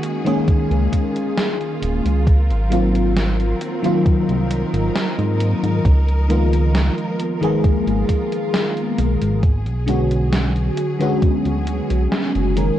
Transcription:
0.00 0.20 D#3 medium
0.00 2.23 D#3 medium
0.00 0.20 G#3 medium
0.00 0.20 A#3 medium
0.00 2.23 A#3 medium
0.00 0.21 C#4 medium
0.00 0.21 F#4 medium
0.00 0.46 F#4 medium
0.00 2.23 G#4 medium
0.00 closed hi-hat medium
0.24 2.23 D#3 loud
0.24 2.24 G#3 medium
0.24 2.24 A#3 medium
0.24 2.24 C#4 medium
0.24 2.25 G#4 loud
0.24 closed hi-hat medium
0.47 0.66 C#2 soft
0.47 4.02 F4 medium
0.47 kick loud
0.47 closed hi-hat medium
0.71 0.88 C#2 medium
0.71 closed hi-hat soft
0.92 kick medium
0.92 closed hi-hat medium
1.16 closed hi-hat medium
1.38 snare loud
1.38 closed hi-hat medium
1.61 closed hi-hat soft
1.82 2.01 D#1 loud
1.82 closed hi-hat medium
2.05 2.51 C#2 medium
2.05 closed hi-hat medium
2.27 5.81 F#3 medium
2.27 5.82 C4 medium
2.27 9.39 A#4 medium
2.27 kick loud
2.27 closed hi-hat medium
2.50 3.54 G#1 loud
2.50 closed hi-hat soft
2.70 3.78 D#3 medium
2.70 3.78 F#3 medium
2.70 3.79 A#3 medium
2.70 3.79 C4 medium
2.70 3.79 F4 loud
2.70 closed hi-hat loud
2.95 closed hi-hat medium
3.17 snare loud
3.17 closed hi-hat medium
3.40 closed hi-hat soft
3.61 closed hi-hat medium
3.82 5.81 D#3 loud
3.82 5.82 F#3 medium
3.82 5.82 A#3 medium
3.82 5.83 C4 medium
3.82 5.83 F4 loud
3.82 closed hi-hat medium
4.06 7.60 D#4 medium
4.06 kick loud
4.06 closed hi-hat medium
4.29 4.64 C2 medium
4.29 closed hi-hat soft
4.51 closed hi-hat medium
4.74 4.91 G#1 loud
4.74 closed hi-hat medium
4.96 snare loud
4.96 closed hi-hat medium
5.18 5.54 G#2 loud
5.18 closed hi-hat soft
5.40 closed hi-hat medium
5.63 5.81 G#2 medium
5.63 closed hi-hat medium
5.85 6.90 C#2 loud
5.85 9.40 F3 medium
5.85 kick loud
5.85 closed hi-hat medium
6.08 closed hi-hat soft
6.28 7.36 D#3 medium
6.28 7.36 G#3 medium
6.28 7.37 A#3 medium
6.28 7.37 B3 medium
6.28 7.38 F4 medium
6.28 closed hi-hat medium
6.53 closed hi-hat medium
6.75 snare loud
6.75 closed hi-hat medium
6.98 closed hi-hat soft
7.20 closed hi-hat medium
7.41 9.40 D#3 loud
7.41 9.40 G#3 medium
7.41 9.41 A#3 medium
7.41 9.41 B3 medium
7.41 9.41 G#4 loud
7.41 closed hi-hat medium
7.64 7.83 G#1 soft
7.64 9.41 F4 medium
7.64 kick loud
7.64 closed hi-hat medium
7.87 8.04 G#1 medium
7.87 closed hi-hat soft
8.09 kick medium
8.09 closed hi-hat loud
8.32 closed hi-hat medium
8.54 snare loud
8.54 closed hi-hat medium
8.77 closed hi-hat soft
8.98 9.17 B1 loud
8.98 closed hi-hat medium
9.22 9.67 G#1 medium
9.22 closed hi-hat medium
9.43 12.79 F#3 medium
9.43 12.79 G#4 medium
9.43 kick loud
9.43 closed hi-hat medium
9.66 10.70 B1 loud
9.66 closed hi-hat soft
9.86 10.94 D3 medium
9.86 10.95 G#3 medium
9.86 10.95 B3 medium
9.86 10.95 C#4 medium
9.86 10.96 F#4 loud
9.86 closed hi-hat medium
10.11 closed hi-hat medium
10.33 snare loud
10.33 closed hi-hat medium
10.56 closed hi-hat soft
10.77 closed hi-hat medium
10.99 12.51 D3 loud
10.99 12.52 G#3 medium
10.99 12.52 B3 medium
10.99 12.53 C#4 medium
10.99 12.53 F#4 loud
10.99 closed hi-hat medium
11.22 kick loud
11.22 closed hi-hat soft
11.45 11.81 D2 medium
11.45 closed hi-hat soft
11.67 closed hi-hat medium
11.90 12.08 B1 medium
11.90 closed hi-hat medium
12.12 snare loud
12.12 closed hi-hat medium
12.35 12.70 F#1 loud
12.35 closed hi-hat soft
12.56 12.79 D#3 medium
12.56 12.79 G#3 medium
12.56 12.79 A#3 medium
12.56 12.79 C#4 medium
12.56 12.79 A#4 medium
12.56 closed hi-hat medium

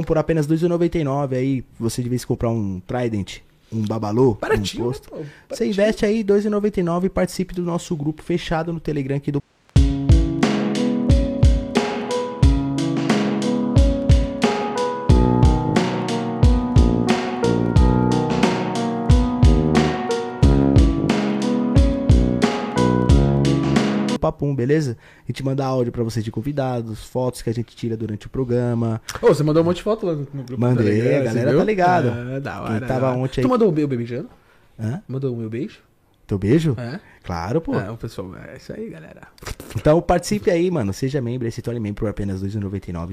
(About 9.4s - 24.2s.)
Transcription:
9.76 12.42 C#3 medium
9.76 kick loud
9.76 closed hi-hat loud
10.09 12.76 E3 medium
10.09 kick medium
10.09 closed hi-hat medium
10.43 13.08 G#3 medium
10.43 snare loud
10.43 closed hi-hat medium
10.75 13.42 B3 medium
10.75 closed hi-hat medium
11.08 13.74 C#4 loud
11.08 kick loud
11.08 closed hi-hat medium
11.43 kick medium
11.43 closed hi-hat medium
11.75 14.42 G#4 medium
11.75 snare loud
11.75 closed hi-hat medium
12.09 14.74 B4 medium
12.09 closed hi-hat medium
12.43 15.10 C#3 medium
12.43 kick loud
12.43 closed hi-hat loud
12.77 15.10 E3 medium
12.77 closed hi-hat medium
12.97 snare soft
13.09 15.10 G#3 medium
13.09 snare loud
13.09 closed hi-hat medium
13.42 15.10 B3 medium
13.42 closed hi-hat medium
13.75 15.09 C#4 loud
13.75 kick loud
13.75 closed hi-hat medium
14.09 kick medium
14.09 closed hi-hat medium
14.42 15.10 G#4 loud
14.42 snare loud
14.42 closed hi-hat medium
14.76 15.09 B4 medium
14.76 closed hi-hat medium
15.09 15.54 B1 loud
15.09 17.75 B2 medium
15.09 kick loud
15.09 closed hi-hat loud
15.42 18.09 D#3 medium
15.42 kick medium
15.42 closed hi-hat medium
15.64 15.74 G#1 medium
15.76 18.42 F#3 medium
15.76 snare loud
15.76 closed hi-hat medium
16.08 18.73 A#3 medium
16.08 closed hi-hat medium
16.42 19.07 B3 medium
16.42 kick loud
16.42 closed hi-hat medium
16.76 17.04 A#1 medium
16.76 kick medium
16.76 closed hi-hat medium
17.07 19.73 F#4 medium
17.07 snare loud
17.07 closed hi-hat medium
17.42 17.71 A#1 medium
17.42 20.08 A#4 loud
17.42 closed hi-hat medium
17.76 18.21 B1 loud
17.76 20.43 B2 medium
17.76 kick loud
17.76 closed hi-hat loud
18.11 20.43 D#3 medium
18.11 closed hi-hat medium
18.30 18.41 B1 medium
18.30 snare soft
18.43 20.43 F#3 medium
18.43 snare loud
18.43 closed hi-hat medium
18.75 20.42 A#3 medium
18.75 closed hi-hat medium
19.09 20.42 B3 medium
19.09 kick loud
19.09 closed hi-hat medium
19.43 19.88 D#2 loud
19.43 kick medium
19.43 closed hi-hat medium
19.74 20.42 F#4 medium
19.74 snare loud
19.74 closed hi-hat medium
20.09 20.43 A#4 medium
20.09 closed hi-hat medium
20.43 20.88 C#2 loud
20.43 23.08 C#3 medium
20.43 kick loud
20.43 closed hi-hat loud
20.76 23.43 E3 medium
20.76 kick medium
20.76 closed hi-hat medium
20.97 21.07 G#1 medium
21.09 23.75 G#3 medium
21.09 snare loud
21.09 closed hi-hat medium
21.42 24.09 B3 medium
21.42 closed hi-hat medium
21.75 24.16 C#4 loud
21.75 kick loud
21.75 closed hi-hat medium
22.09 22.37 B1 medium
22.09 kick medium
22.09 closed hi-hat medium
22.42 24.16 G#4 medium
22.42 snare loud
22.42 closed hi-hat medium
22.76 23.04 B1 loud
22.76 24.16 B4 medium
22.76 closed hi-hat medium
23.09 23.54 C#2 loud
23.09 24.16 C#3 medium
23.09 kick loud
23.09 closed hi-hat loud
23.44 24.16 E3 medium
23.44 closed hi-hat medium
23.63 23.74 C#2 medium
23.63 snare soft
23.76 24.16 G#3 medium
23.76 snare loud
23.76 closed hi-hat medium
24.09 24.16 B3 medium
24.09 closed hi-hat medium

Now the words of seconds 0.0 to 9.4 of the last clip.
Por apenas R$ 2,99 aí. Você de vez comprar um Trident, um Babalô, Baratinho, um né, posto. pô? Você investe aí R$ 2,99 e participe do nosso grupo fechado no Telegram aqui do